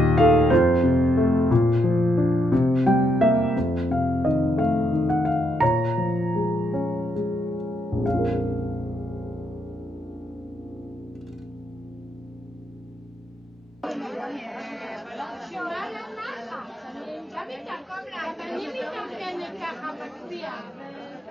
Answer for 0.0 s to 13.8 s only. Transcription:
0, 0, Header, 1, 2, 480
1, 0, Start_track
1, 0, Tempo, 661521
1, 1093, Time_signature, 6, 3, 24, 8
1, 1580, Tempo, 686499
1, 3980, Tempo, 730816
1, 4460, Tempo, 808625
1, 4940, Tempo, 914634
1, 6380, Tempo, 881057
1, 7820, Tempo, 928793
1, 8490, End_track
2, 0, Start_track
2, 0, Title_t, "Grand piano"
2, 0, Program_c, 0, 0
2, 0, Control_c, 0, 64, 127
2, 0, Note_on_c, 0, 39, 76
2, 0, Note_on_c, 0, 46, 57
2, 0, Note_on_c, 0, 67, 82
2, 0, Note_on_c, 0, 75, 109
2, 111, Note_off_c, 0, 67, 0
2, 127, Note_on_c, 0, 77, 90
2, 133, Note_on_c, 0, 51, 54
2, 143, Note_on_c, 0, 69, 77
2, 149, Note_off_c, 0, 75, 0
2, 347, Note_off_c, 0, 39, 0
2, 356, Note_off_c, 0, 46, 0
2, 361, Note_off_c, 0, 69, 0
2, 365, Note_off_c, 0, 51, 0
2, 365, Note_on_c, 0, 72, 84
2, 369, Note_on_c, 0, 41, 74
2, 377, Note_off_c, 0, 77, 0
2, 382, Note_on_c, 0, 65, 63
2, 385, Control_c, 0, 64, 0
2, 527, Control_c, 0, 64, 127
2, 605, Note_on_c, 0, 48, 57
2, 852, Note_on_c, 0, 57, 61
2, 1069, Note_off_c, 0, 41, 0
2, 1074, Note_off_c, 0, 48, 0
2, 1085, Note_off_c, 0, 57, 0
2, 1095, Note_on_c, 0, 46, 75
2, 1101, Control_c, 0, 64, 0
2, 1234, Control_c, 0, 64, 127
2, 1334, Note_on_c, 0, 53, 57
2, 1579, Note_on_c, 0, 62, 59
2, 1799, Note_off_c, 0, 46, 0
2, 1804, Note_off_c, 0, 53, 0
2, 1811, Note_off_c, 0, 62, 0
2, 1819, Note_on_c, 0, 48, 75
2, 1828, Control_c, 0, 64, 0
2, 1967, Control_c, 0, 64, 127
2, 2026, Note_off_c, 0, 72, 0
2, 2035, Note_off_c, 0, 65, 0
2, 2061, Note_on_c, 0, 79, 69
2, 2063, Note_on_c, 0, 55, 60
2, 2284, Note_off_c, 0, 79, 0
2, 2302, Note_on_c, 0, 58, 60
2, 2303, Note_on_c, 0, 76, 76
2, 2520, Note_off_c, 0, 48, 0
2, 2526, Note_off_c, 0, 76, 0
2, 2529, Note_off_c, 0, 55, 0
2, 2535, Note_off_c, 0, 58, 0
2, 2549, Note_on_c, 0, 41, 47
2, 2551, Control_c, 0, 64, 0
2, 2676, Control_c, 0, 64, 127
2, 2789, Note_on_c, 0, 48, 38
2, 2794, Note_on_c, 0, 77, 55
2, 3025, Note_on_c, 0, 51, 44
2, 3027, Note_on_c, 0, 75, 57
2, 3035, Note_off_c, 0, 77, 0
2, 3257, Note_on_c, 0, 57, 45
2, 3264, Note_on_c, 0, 77, 62
2, 3270, Note_off_c, 0, 75, 0
2, 3486, Note_off_c, 0, 51, 0
2, 3496, Note_on_c, 0, 51, 43
2, 3596, Note_off_c, 0, 77, 0
2, 3619, Note_on_c, 0, 78, 58
2, 3715, Note_off_c, 0, 48, 0
2, 3729, Note_on_c, 0, 77, 65
2, 3743, Note_off_c, 0, 78, 0
2, 3958, Note_off_c, 0, 41, 0
2, 3959, Note_off_c, 0, 57, 0
2, 3966, Note_off_c, 0, 51, 0
2, 3976, Note_on_c, 0, 82, 79
2, 3984, Note_off_c, 0, 77, 0
2, 3985, Note_on_c, 0, 46, 46
2, 3989, Note_on_c, 0, 73, 53
2, 3992, Control_c, 0, 64, 0
2, 4120, Control_c, 0, 64, 127
2, 4220, Note_on_c, 0, 53, 42
2, 4466, Note_on_c, 0, 56, 40
2, 4694, Note_on_c, 0, 61, 43
2, 4916, Note_off_c, 0, 82, 0
2, 4921, Note_off_c, 0, 73, 0
2, 4933, Note_off_c, 0, 56, 0
2, 4941, Note_on_c, 0, 56, 33
2, 5152, Note_off_c, 0, 53, 0
2, 5344, Note_on_c, 0, 34, 36
2, 5374, Note_on_c, 0, 41, 30
2, 5393, Note_off_c, 0, 61, 0
2, 5394, Note_off_c, 0, 46, 0
2, 5394, Note_off_c, 0, 56, 0
2, 5402, Note_on_c, 0, 56, 28
2, 5416, Note_on_c, 0, 77, 52
2, 5420, Control_c, 0, 64, 0
2, 5432, Note_on_c, 0, 61, 29
2, 5459, Note_on_c, 0, 65, 30
2, 5486, Note_on_c, 0, 70, 35
2, 5505, Control_c, 0, 64, 127
2, 7045, Note_off_c, 0, 34, 0
2, 7076, Note_off_c, 0, 41, 0
2, 7105, Note_off_c, 0, 56, 0
2, 7120, Note_off_c, 0, 77, 0
2, 7136, Note_off_c, 0, 61, 0
2, 7164, Note_off_c, 0, 65, 0
2, 7192, Note_off_c, 0, 70, 0
2, 8490, End_track
0, 0, End_of_file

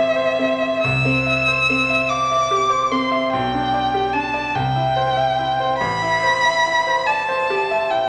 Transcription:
0, 0, Header, 1, 3, 480
1, 0, Start_track
1, 0, Tempo, 864553
1, 457, Time_signature, 6, 3, 24, 8
1, 925, Tempo, 821918
1, 2845, Tempo, 842697
1, 4626, End_track
2, 0, Start_track
2, 0, Title_t, "Violin"
2, 0, Program_c, 0, 40
2, 0, Note_on_c, 0, 76, 99
2, 449, Note_off_c, 0, 76, 0
2, 453, Note_on_c, 0, 88, 114
2, 1173, Note_on_c, 0, 86, 108
2, 1182, Note_off_c, 0, 88, 0
2, 1655, Note_on_c, 0, 84, 94
2, 1664, Note_off_c, 0, 86, 0
2, 1888, Note_off_c, 0, 84, 0
2, 1891, Note_on_c, 0, 79, 102
2, 2365, Note_on_c, 0, 81, 100
2, 2374, Note_off_c, 0, 79, 0
2, 2611, Note_on_c, 0, 79, 101
2, 2619, Note_off_c, 0, 81, 0
2, 3312, Note_off_c, 0, 79, 0
2, 3315, Note_on_c, 0, 83, 126
2, 4050, Note_on_c, 0, 81, 102
2, 4058, Note_off_c, 0, 83, 0
2, 4527, Note_on_c, 0, 79, 94
2, 4536, Note_off_c, 0, 81, 0
2, 4626, Note_off_c, 0, 79, 0
2, 4626, End_track
3, 0, Start_track
3, 0, Title_t, "Grand piano"
3, 0, Program_c, 1, 0
3, 0, Control_c, 1, 64, 127
3, 0, Note_on_c, 1, 33, 68
3, 0, Note_on_c, 1, 60, 61
3, 0, Note_on_c, 1, 76, 60
3, 88, Note_on_c, 1, 72, 64
3, 164, Note_off_c, 1, 76, 0
3, 217, Note_off_c, 1, 60, 0
3, 217, Note_on_c, 1, 60, 56
3, 286, Note_off_c, 1, 72, 0
3, 345, Note_on_c, 1, 76, 64
3, 411, Note_off_c, 1, 60, 0
3, 433, Note_off_c, 1, 33, 0
3, 461, Note_off_c, 1, 76, 0
3, 464, Control_c, 1, 64, 0
3, 467, Note_on_c, 1, 36, 75
3, 549, Control_c, 1, 64, 127
3, 584, Note_on_c, 1, 60, 57
3, 700, Note_on_c, 1, 76, 54
3, 767, Note_off_c, 1, 60, 0
3, 821, Note_on_c, 1, 72, 64
3, 882, Note_off_c, 1, 76, 0
3, 943, Note_on_c, 1, 60, 61
3, 1003, Note_off_c, 1, 72, 0
3, 1060, Note_on_c, 1, 76, 61
3, 1126, Note_off_c, 1, 60, 0
3, 1177, Note_on_c, 1, 77, 52
3, 1244, Note_off_c, 1, 76, 0
3, 1290, Note_off_c, 1, 77, 0
3, 1303, Note_on_c, 1, 76, 61
3, 1418, Note_on_c, 1, 67, 61
3, 1485, Note_off_c, 1, 76, 0
3, 1527, Note_on_c, 1, 72, 66
3, 1604, Note_off_c, 1, 67, 0
3, 1655, Note_on_c, 1, 60, 61
3, 1720, Note_off_c, 1, 72, 0
3, 1770, Note_on_c, 1, 76, 65
3, 1844, Note_off_c, 1, 60, 0
3, 1869, Note_off_c, 1, 36, 0
3, 1889, Note_off_c, 1, 76, 0
3, 1895, Control_c, 1, 64, 0
3, 1896, Note_on_c, 1, 35, 80
3, 1983, Control_c, 1, 64, 127
3, 2020, Note_on_c, 1, 62, 62
3, 2135, Note_on_c, 1, 74, 58
3, 2204, Note_off_c, 1, 62, 0
3, 2254, Note_on_c, 1, 67, 60
3, 2321, Note_off_c, 1, 74, 0
3, 2374, Note_on_c, 1, 62, 61
3, 2441, Note_off_c, 1, 67, 0
3, 2486, Note_on_c, 1, 74, 65
3, 2561, Note_off_c, 1, 62, 0
3, 2587, Note_off_c, 1, 35, 0
3, 2605, Note_off_c, 1, 74, 0
3, 2609, Note_on_c, 1, 36, 73
3, 2615, Control_c, 1, 64, 0
3, 2698, Control_c, 1, 64, 127
3, 2730, Note_on_c, 1, 64, 63
3, 2850, Note_on_c, 1, 72, 64
3, 2918, Note_off_c, 1, 64, 0
3, 2968, Note_on_c, 1, 76, 65
3, 3036, Note_off_c, 1, 72, 0
3, 3093, Note_on_c, 1, 64, 63
3, 3155, Note_off_c, 1, 76, 0
3, 3213, Note_on_c, 1, 72, 69
3, 3278, Note_off_c, 1, 64, 0
3, 3302, Note_off_c, 1, 36, 0
3, 3327, Note_off_c, 1, 72, 0
3, 3330, Note_on_c, 1, 33, 82
3, 3331, Control_c, 1, 64, 0
3, 3426, Control_c, 1, 64, 127
3, 3454, Note_on_c, 1, 64, 61
3, 3573, Note_on_c, 1, 72, 65
3, 3643, Note_off_c, 1, 64, 0
3, 3699, Note_on_c, 1, 76, 66
3, 3763, Note_off_c, 1, 72, 0
3, 3816, Note_on_c, 1, 64, 59
3, 3885, Note_off_c, 1, 76, 0
3, 3936, Note_on_c, 1, 72, 64
3, 4003, Note_off_c, 1, 64, 0
3, 4056, Note_on_c, 1, 74, 56
3, 4122, Note_off_c, 1, 72, 0
3, 4170, Note_off_c, 1, 74, 0
3, 4173, Note_on_c, 1, 72, 72
3, 4297, Note_on_c, 1, 67, 60
3, 4360, Note_off_c, 1, 72, 0
3, 4415, Note_on_c, 1, 76, 69
3, 4482, Note_off_c, 1, 67, 0
3, 4525, Note_on_c, 1, 64, 61
3, 4602, Note_off_c, 1, 76, 0
3, 4626, Note_off_c, 1, 33, 0
3, 4626, Note_off_c, 1, 64, 0
3, 4626, End_track
0, 0, End_of_file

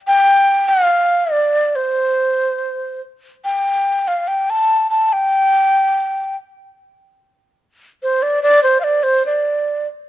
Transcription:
0, 0, Header, 1, 2, 480
1, 0, Start_track
1, 0, Tempo, 841515
1, 44, Time_signature, 2, 2, 24, 8
1, 2926, Tempo, 825309
1, 4846, Tempo, 849858
1, 5778, End_track
2, 0, Start_track
2, 0, Title_t, "Xiao"
2, 0, Program_c, 0, 77
2, 41, Note_on_c, 0, 79, 122
2, 391, Note_on_c, 0, 77, 105
2, 400, Note_off_c, 0, 79, 0
2, 752, Note_on_c, 0, 74, 90
2, 760, Note_off_c, 0, 77, 0
2, 1001, Note_on_c, 0, 72, 91
2, 1009, Note_off_c, 0, 74, 0
2, 1718, Note_off_c, 0, 72, 0
2, 1965, Note_on_c, 0, 79, 89
2, 2325, Note_on_c, 0, 77, 83
2, 2334, Note_off_c, 0, 79, 0
2, 2439, Note_on_c, 0, 79, 86
2, 2448, Note_off_c, 0, 77, 0
2, 2566, Note_on_c, 0, 81, 106
2, 2574, Note_off_c, 0, 79, 0
2, 2794, Note_off_c, 0, 81, 0
2, 2797, Note_on_c, 0, 81, 88
2, 2924, Note_on_c, 0, 79, 109
2, 2933, Note_off_c, 0, 81, 0
2, 3644, Note_off_c, 0, 79, 0
2, 4611, Note_on_c, 0, 72, 95
2, 4726, Note_on_c, 0, 74, 97
2, 4735, Note_off_c, 0, 72, 0
2, 4840, Note_off_c, 0, 74, 0
2, 4843, Note_on_c, 0, 74, 123
2, 4954, Note_off_c, 0, 74, 0
2, 4960, Note_on_c, 0, 72, 98
2, 5044, Note_off_c, 0, 72, 0
2, 5056, Note_on_c, 0, 77, 69
2, 5075, Note_on_c, 0, 74, 90
2, 5084, Note_off_c, 0, 77, 0
2, 5185, Note_on_c, 0, 72, 95
2, 5193, Note_off_c, 0, 74, 0
2, 5311, Note_off_c, 0, 72, 0
2, 5314, Note_on_c, 0, 74, 85
2, 5659, Note_off_c, 0, 74, 0
2, 5778, End_track
0, 0, End_of_file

